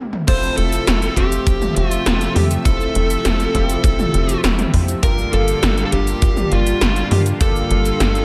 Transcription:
0.13 mid tom medium
0.28 0.50 F1 loud
0.28 4.99 C3 medium
0.28 4.99 F3 medium
0.28 1.13 F3 medium
0.28 4.99 A3 medium
0.28 1.13 C4 medium
0.28 1.13 E4 medium
0.28 1.13 F4 medium
0.28 1.13 A4 medium
0.28 0.55 C5 loud
0.28 4.99 E5 medium
0.28 kick loud
0.28 closed hi-hat medium
0.28 crash loud
0.28 cabasa medium
0.43 cabasa soft
0.57 0.79 F1 medium
0.57 1.16 A4 loud
0.57 1.19 A4 loud
0.57 closed hi-hat medium
0.72 closed hi-hat medium
0.72 cabasa medium
0.87 1.09 F1 medium
0.87 snare loud
0.87 closed hi-hat medium
0.87 cabasa soft
1.02 closed hi-hat soft
1.02 cabasa soft
1.16 1.39 F1 loud
1.16 2.62 F3 medium
1.16 2.62 C4 medium
1.16 2.62 F4 medium
1.16 1.75 G4 loud
1.16 1.76 G4 loud
1.16 2.62 G4 loud
1.16 2.62 E5 medium
1.16 kick medium
1.16 closed hi-hat medium
1.32 closed hi-hat medium
1.32 cabasa medium
1.47 1.69 F1 medium
1.47 kick loud
1.47 closed hi-hat medium
1.47 cabasa soft
1.62 mid tom medium
1.62 cabasa soft
1.76 1.98 F1 medium
1.76 2.31 F4 loud
1.76 2.32 F4 loud
1.76 closed hi-hat medium
1.91 closed hi-hat medium
1.91 cabasa medium
2.06 2.28 F1 medium
2.06 snare loud
2.06 closed hi-hat medium
2.06 cabasa soft
2.21 closed hi-hat soft
2.21 cabasa soft
2.35 2.58 F2 medium
2.35 2.43 G4 medium
2.35 2.49 G4 medium
2.35 open hi-hat medium
2.35 mid tom medium
2.51 closed hi-hat medium
2.51 cabasa medium
2.65 2.87 F1 loud
2.65 3.51 F3 medium
2.65 3.51 C4 medium
2.65 3.51 E4 medium
2.65 3.51 F4 medium
2.65 4.39 A4 loud
2.65 4.39 A4 medium
2.65 3.51 A4 medium
2.65 kick loud
2.65 closed hi-hat medium
2.65 cabasa soft
2.81 cabasa soft
2.95 3.17 F1 loud
2.95 closed hi-hat medium
3.10 closed hi-hat medium
3.10 cabasa medium
3.25 3.47 F1 medium
3.25 snare loud
3.25 closed hi-hat medium
3.25 cabasa soft
3.40 closed hi-hat soft
3.40 cabasa soft
3.55 3.76 F1 loud
3.55 4.99 F3 medium
3.55 5.00 C4 medium
3.55 5.00 E4 medium
3.55 4.99 F4 medium
3.55 5.00 G4 loud
3.55 kick medium
3.55 closed hi-hat medium
3.70 closed hi-hat medium
3.70 cabasa medium
3.84 4.06 F1 medium
3.84 kick loud
3.84 closed hi-hat medium
3.84 cabasa soft
3.99 mid tom medium
3.99 cabasa soft
4.14 4.36 F1 medium
4.14 closed hi-hat medium
4.29 closed hi-hat medium
4.29 cabasa medium
4.44 4.66 F1 medium
4.44 snare loud
4.44 closed hi-hat medium
4.44 cabasa soft
4.59 closed hi-hat soft
4.59 mid tom medium
4.59 cabasa soft
4.74 4.95 F2 medium
4.74 kick medium
4.74 open hi-hat medium
4.88 closed hi-hat medium
4.88 cabasa medium
5.03 5.25 G1 loud
5.03 5.89 G2 medium
5.03 8.24 D3 medium
5.03 8.24 G3 medium
5.03 5.89 A#3 medium
5.03 8.24 A#3 medium
5.03 5.89 D4 medium
5.03 5.89 F4 medium
5.03 8.24 F4 medium
5.03 5.89 G4 medium
5.03 5.31 A#4 loud
5.03 kick loud
5.03 closed hi-hat medium
5.03 cabasa soft
5.18 cabasa soft
5.33 5.55 G1 loud
5.33 5.82 A4 loud
5.33 closed hi-hat medium
5.48 closed hi-hat medium
5.48 cabasa medium
5.63 5.84 G1 medium
5.63 snare loud
5.63 closed hi-hat medium
5.63 cabasa soft
5.78 closed hi-hat soft
5.78 cabasa soft
5.85 5.92 A4 medium
5.92 6.14 G1 medium
5.92 7.37 G2 medium
5.92 7.37 A#3 medium
5.92 7.37 D4 medium
5.92 7.37 F4 medium
5.92 6.51 G4 loud
5.92 7.37 G4 loud
5.92 6.53 G4 loud
5.92 kick medium
5.92 closed hi-hat medium
6.07 closed hi-hat medium
6.07 cabasa medium
6.22 6.44 G1 medium
6.22 kick loud
6.22 closed hi-hat medium
6.22 cabasa soft
6.37 mid tom medium
6.37 cabasa soft
6.52 6.73 G1 medium
6.52 7.07 F4 loud
6.52 closed hi-hat medium
6.67 closed hi-hat medium
6.67 cabasa medium
6.81 7.03 G1 medium
6.81 snare loud
6.81 closed hi-hat medium
6.81 cabasa soft
6.96 closed hi-hat soft
6.96 cabasa soft
7.11 7.33 G2 medium
7.11 7.25 G4 medium
7.11 7.19 G4 medium
7.11 open hi-hat medium
7.11 mid tom loud
7.26 closed hi-hat medium
7.26 cabasa medium
7.41 7.63 G1 loud
7.41 8.24 G2 medium
7.41 8.24 A#3 medium
7.41 8.24 D4 medium
7.41 8.24 F4 medium
7.41 8.24 G4 medium
7.41 8.24 A4 loud
7.41 8.24 A4 medium
7.41 kick loud
7.41 closed hi-hat medium
7.41 cabasa soft
7.56 cabasa soft
7.70 7.92 G1 medium
7.70 closed hi-hat medium
7.85 closed hi-hat medium
7.85 cabasa medium
8.00 8.22 G1 loud
8.00 snare loud
8.00 closed hi-hat medium
8.00 cabasa soft
8.15 closed hi-hat soft
8.15 cabasa soft

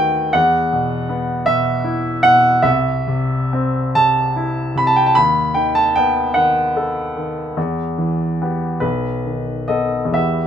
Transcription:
0.00 0.30 D#2 medium
0.00 0.37 D#3 soft
0.00 0.37 A3 medium
0.00 0.20 F#4 soft
0.00 0.37 B4 medium
0.00 0.34 G5 medium
0.33 2.60 E2 medium
0.33 1.48 F#5 medium
0.73 1.34 B2 soft
1.09 1.71 B3 medium
1.46 2.09 B2 medium
1.46 2.23 E5 medium
1.84 2.47 E4 soft
2.23 2.64 B2 medium
2.23 2.63 F#5 medium
2.62 5.10 C2 medium
2.62 3.95 E5 medium
3.08 3.79 C3 soft
3.53 4.21 C4 medium
3.95 4.60 C3 medium
3.95 4.79 A5 medium
4.36 4.99 E4 soft
4.76 5.15 C3 soft
4.76 4.87 B5 medium
4.87 4.96 A5 medium
4.96 5.06 G5 medium
5.06 5.15 A5 medium
5.15 7.54 D#2 medium
5.15 5.55 B5 medium
5.54 6.19 D#3 soft
5.54 5.75 G5 medium
5.75 5.95 A5 medium
5.96 6.60 B3 soft
5.96 6.35 G5 medium
6.34 7.00 D#3 soft
6.34 7.16 F#5 medium
6.77 7.41 A4 soft
7.17 7.57 D#3 soft
7.57 8.79 E2 medium
7.98 8.66 E3 soft
8.42 8.80 B3 soft
8.42 8.80 G4 soft
8.80 10.11 B1 medium
8.80 9.69 B4 medium
9.26 9.97 D#3 soft
9.68 10.11 B3 soft
9.68 10.11 A4 soft
9.68 10.14 D#5 medium
10.05 10.47 E2 soft
10.12 10.47 E3 soft
10.12 10.47 B3 soft
10.12 10.47 G4 soft
10.12 10.47 E5 medium

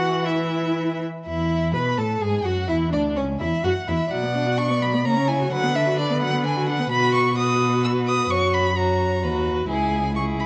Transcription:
0.00 1.03 E3 medium
0.00 0.27 F#4 medium
0.00 0.24 F#5 medium
0.00 0.27 F#5 medium
0.25 1.02 E4 medium
0.25 1.00 E5 medium
0.25 1.02 E5 medium
1.26 1.75 E2 soft
1.26 1.75 E4 soft
1.26 1.71 E4 medium
1.26 1.71 E5 medium
1.74 1.99 B2 medium
1.74 1.99 B4 medium
1.74 2.00 B4 medium
1.74 1.99 B5 medium
1.98 2.21 A2 soft
1.98 2.23 A4 soft
1.98 2.23 A5 soft
2.21 2.44 G#2 medium
2.21 2.44 G#4 medium
2.21 2.46 G#4 soft
2.21 2.46 G#5 medium
2.45 2.70 F#2 soft
2.45 2.53 F#4 soft
2.45 2.70 F#4 medium
2.45 2.68 F#5 medium
2.68 2.94 E2 medium
2.68 2.91 E4 medium
2.68 2.93 E4 medium
2.68 2.76 E5 medium
2.92 3.18 D2 soft
2.92 3.15 D4 medium
2.92 3.18 D4 medium
2.92 3.01 D5 medium
3.16 3.40 C#2 medium
3.16 3.24 C#4 medium
3.16 3.40 C#4 soft
3.16 3.25 C#5 soft
3.40 3.49 E2 soft
3.40 3.48 E4 medium
3.40 3.63 E4 medium
3.40 3.66 E5 medium
3.64 3.72 F#2 medium
3.64 3.72 F#4 medium
3.64 3.89 F#5 medium
3.87 3.96 E2 medium
3.87 4.10 E4 soft
3.87 3.96 E4 soft
3.87 4.13 E5 medium
4.11 5.07 B2 soft
4.11 4.24 F#3 soft
4.11 5.07 D5 soft
4.11 4.60 F#5 medium
4.23 4.36 B3 soft
4.35 4.48 D4 soft
4.46 4.59 F#4 soft
4.58 4.71 D4 soft
4.58 4.84 C#6 medium
4.69 4.83 B3 soft
4.81 4.95 F#3 medium
4.81 5.07 B5 medium
4.93 5.04 B3 soft
5.05 5.51 C#3 medium
5.05 5.18 A#3 medium
5.05 5.53 C#5 medium
5.05 5.30 A#5 medium
5.16 5.29 C#4 soft
5.28 5.41 E4 soft
5.28 5.52 G#5 medium
5.39 5.51 F#4 soft
5.51 6.89 D3 medium
5.51 5.65 F#3 medium
5.51 6.91 B4 medium
5.51 5.77 F#5 medium
5.63 5.76 B3 soft
5.75 5.88 D4 medium
5.75 5.98 E5 medium
5.86 5.99 F#4 soft
5.98 6.12 D4 soft
5.98 6.21 D5 medium
6.10 6.23 B3 soft
6.21 6.34 F#3 soft
6.21 6.45 F#5 medium
6.33 6.46 B3 medium
6.44 6.58 D4 medium
6.44 6.68 G#5 medium
6.56 6.69 F#4 soft
6.67 6.80 D4 soft
6.67 6.91 F#5 medium
6.79 6.90 B3 soft
6.90 8.26 B2 medium
6.90 7.34 F#4 medium
6.90 7.35 B4 medium
6.90 7.14 B5 loud
7.14 7.37 C#6 medium
7.37 8.28 F#4 medium
7.37 8.32 B4 medium
7.37 7.83 D#6 medium
7.84 7.92 E6 medium
8.08 8.32 D#6 medium
8.29 9.24 F#2 medium
8.29 8.75 F#4 medium
8.29 8.76 C#5 medium
8.29 8.55 C#6 medium
8.54 8.78 B5 medium
8.76 9.21 F#4 soft
8.76 9.24 C#5 soft
8.76 9.46 A#5 medium
9.22 9.68 D#2 medium
9.22 9.67 F#4 medium
9.22 9.69 B4 medium
9.68 10.45 C#2 medium
9.68 10.12 E4 medium
9.68 10.13 G#4 soft
9.68 10.12 G#5 medium
10.15 10.45 E4 soft
10.15 10.45 G#4 soft
10.15 10.24 C#6 medium
10.40 10.45 B5 medium

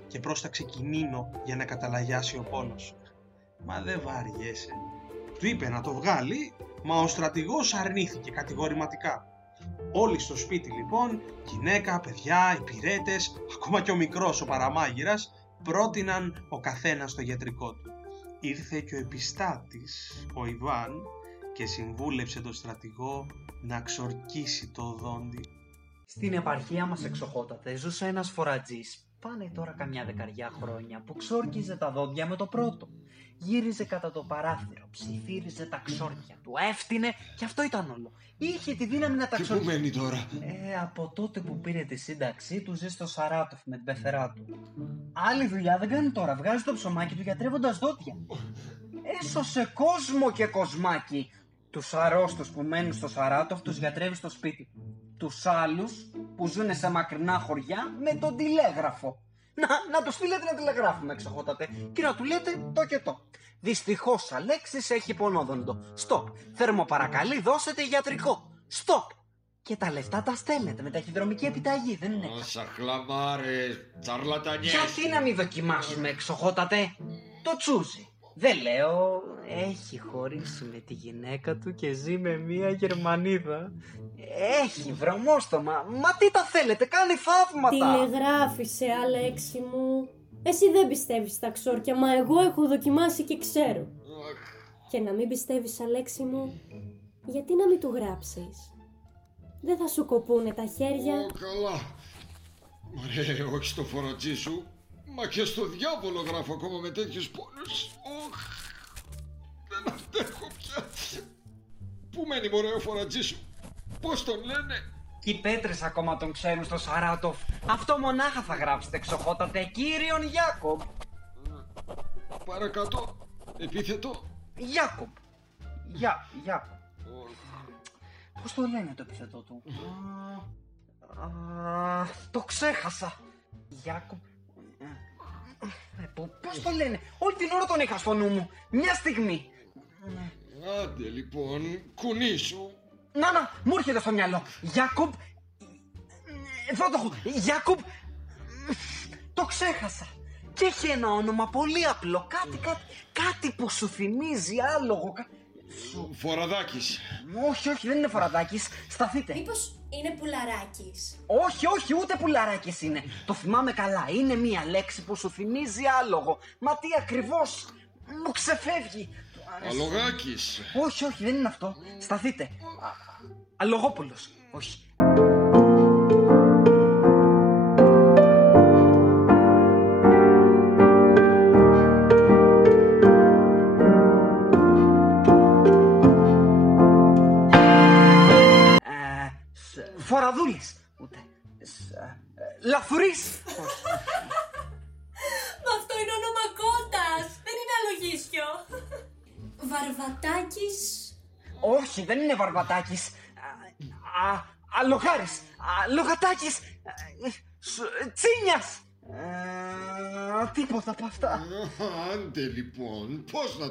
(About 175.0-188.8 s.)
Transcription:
175.00 175.49 F2 medium
175.00 175.49 C3 medium
175.00 175.53 F3 medium
175.00 175.55 A3 medium
175.00 175.54 C4 medium
175.00 175.50 D#4 medium
175.00 175.54 F4 medium
175.17 175.55 A4 medium
175.53 178.49 A#2 soft
175.53 176.24 F3 medium
175.53 176.24 A#3 soft
175.53 176.25 C4 soft
175.53 176.25 F4 medium
175.53 176.06 A#4 medium
176.10 176.62 A4 medium
176.28 176.99 F3 medium
176.28 177.00 A#3 soft
176.28 177.00 C4 soft
176.28 177.00 D4 medium
176.66 177.82 A#4 medium
177.03 177.74 F3 medium
177.03 177.75 A#3 soft
177.03 177.75 C4 soft
177.03 177.75 F4 medium
177.78 178.49 F3 medium
177.78 178.50 A#3 soft
177.78 178.50 C4 soft
177.78 178.50 G4 medium
177.78 178.17 C5 medium
178.17 178.87 D5 medium
178.54 181.50 G2 soft
178.54 181.50 D3 soft
178.54 179.25 G3 medium
178.54 179.25 A#3 soft
178.54 179.25 D4 medium
178.54 179.25 F4 medium
179.27 179.99 G3 medium
179.27 180.00 A#3 medium
179.27 180.00 D4 medium
179.27 180.00 F4 medium
180.03 180.74 G3 medium
180.03 180.75 A#3 medium
180.03 180.75 D4 medium
180.03 180.10 F#4 medium
180.11 180.78 G4 medium
180.78 181.49 G3 medium
180.78 181.50 A#3 medium
180.78 181.50 D4 medium
180.78 181.50 G4 medium
181.17 182.13 G4 medium
181.53 184.49 D#2 soft
181.53 184.49 A#2 soft
181.53 182.24 G3 medium
181.53 182.25 A#3 soft
181.53 182.25 D#4 medium
181.53 182.25 G4 medium
182.10 182.68 A#4 medium
182.27 182.99 G3 soft
182.27 182.99 A#3 soft
182.27 183.00 D#4 soft
182.27 183.00 G4 medium
182.65 183.00 A4 medium
183.02 183.74 G3 medium
183.02 183.75 A#3 soft
183.02 183.75 D#4 medium
183.02 183.75 F4 medium
183.02 184.49 G4 medium
183.78 183.85 F#3 soft
183.78 184.50 A#3 soft
183.78 184.50 D#4 soft
183.78 184.50 A#4 medium
183.84 184.53 G3 medium
184.53 186.00 F2 soft
184.53 185.24 F3 medium
184.53 185.25 A#3 soft
184.53 185.25 D4 soft
184.53 185.24 F4 medium
184.53 185.25 F4 medium
185.27 185.99 F3 medium
185.27 185.99 A#3 soft
185.27 186.00 D4 soft
185.27 185.67 F4 medium
185.27 186.00 F4 medium
185.65 186.00 G4 medium
186.02 187.49 F2 soft
186.02 187.49 C3 soft
186.02 186.74 F3 medium
186.02 186.75 A3 soft
186.02 186.75 C4 soft
186.02 186.75 F4 medium
186.02 187.12 A4 medium
186.78 187.49 F3 soft
186.78 187.50 A3 soft
186.78 187.50 C4 soft
186.78 187.50 F4 medium
187.53 188.28 A#2 medium
187.53 188.78 A#2 medium
187.53 188.33 D3 medium
187.53 188.24 F3 loud
187.53 188.28 F3 loud
187.53 188.25 A#3 loud
187.53 188.28 A#3 medium
187.53 188.25 C4 loud
187.53 188.30 C4 medium
187.53 188.25 D4 medium
187.53 188.25 F4 loud
187.53 188.31 F4 medium
187.53 188.78 C6 loud
188.28 188.78 F3 medium
188.28 188.66 F3 medium
188.28 188.78 A#3 medium
188.28 188.66 A#3 medium
188.28 188.78 C4 medium
188.28 188.65 C4 medium
188.28 188.78 D4 medium
188.28 188.78 F4 medium
188.28 188.64 F4 medium
188.28 188.78 C5 medium
188.66 188.78 F3 soft
188.66 188.78 A#3 soft
188.66 188.78 C4 soft
188.66 188.78 F4 soft

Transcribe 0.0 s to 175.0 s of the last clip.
και πρόσταξε κινήνο για να καταλαγιάσει ο πόνος. Μα δεν βαριέσαι. Του είπε να το βγάλει, μα ο στρατηγός αρνήθηκε κατηγορηματικά. Όλοι στο σπίτι λοιπόν, γυναίκα, παιδιά, υπηρέτες, ακόμα και ο μικρός ο παραμάγειρας, πρότειναν ο καθένας το γιατρικό του. Ήρθε και ο επιστάτης, ο Ιβάν, και συμβούλεψε τον στρατηγό να ξορκίσει το δόντι. Στην επαρχία μας εξοχότατε ζούσε ένας φορατζής πάνε τώρα καμιά δεκαριά χρόνια που ξόρκιζε τα δόντια με το πρώτο. Γύριζε κατά το παράθυρο, ψιθύριζε τα ξόρκια του, έφτινε και αυτό ήταν όλο. Είχε τη δύναμη να τα Και πού μένει τώρα; Ε, από τότε που πήρε τη σύνταξή του ζει στο Σαράτοφ με την πεθερά του. Άλλη δουλειά δεν κάνει τώρα, βγάζει το ψωμάκι του γιατρεύοντας δόντια. Έσωσε κόσμο και κοσμάκι. Τους αρρώστους που μένουν στο Σαράτοφ τους γιατρεύει στο σπίτι. Τους άλλους που ζουν σε μακρινά χωριά με τον τηλέγραφο. Να, να τους στείλετε ένα τηλεγράφημα, εξοχότατε, και να του λέτε το και το. Δυστυχώς, Αλέξης έχει πονόδοντο. Στοπ. Θέρμο παρακαλεί, δώσετε γιατρικό. Στοπ. Και τα λεφτά τα στέλνετε με ταχυδρομική επιταγή, δεν είναι. Όσα χλαμάρες, τσαρλατανιές. Γιατί να μην δοκιμάσουμε, εξοχότατε. Το τσούζι. Δεν λέω, έχει χωρίσει με τη γυναίκα του και ζει με μία Γερμανίδα. Έχει βρωμόστομα. Μα τι τα θέλετε, κάνει θαύματα. Τηλεγράφησε, Αλέξη μου. Εσύ δεν πιστεύεις στα ξόρκια, μα εγώ έχω δοκιμάσει και ξέρω. Και να μην πιστεύεις, Αλέξη μου, γιατί να μην του γράψεις; Δεν θα σου κοπούνε τα χέρια. Ω, καλά. Μα ρε, όχι στο φορατζί σου. Μα και στο διάβολο γράφω ακόμα με τέτοιους πόνους. Οχ, δεν αντέχω πια. Πού μένει μωρέ ο φορατζής σου. Πώς τον λένε; Και οι πέτρες ακόμα τον ξέρουν στο Σαράτοφ. Αυτό μονάχα θα γράψετε, εξοχότατε, κύριον Γιάκομπ. Παρακάτω. Επίθετο. Γιάκομπ. Γεια, Γιάκομπ. Πώς το λένε το επίθετό του; Α, α, το ξέχασα. Γιάκομπ. Ε, πο- Πώς το λένε; Όλη την ώρα τον είχα στο νου μου. Μια στιγμή. Άντε λοιπόν, κουνήσου. Να, να, μου έρχεται στο μυαλό. Γιάκομπ. Εδώ το έχω. Γιάκομπ. Το ξέχασα. Και έχει ένα όνομα πολύ απλό. Κάτι, κάτι, κάτι που σου θυμίζει άλογο. Κα- Φοραδάκης. Όχι, όχι, δεν είναι φοραδάκι. Σταθείτε. Μήπως είναι πουλαράκης; Όχι, όχι, ούτε πουλαράκι είναι. Το θυμάμαι καλά. Είναι μία λέξη που σου θυμίζει άλογο. Μα τι ακριβώς μου ξεφεύγει. Αλογάκης. Όχι, όχι, δεν είναι αυτό. Σταθείτε. Α, Αλογόπουλος. Όχι.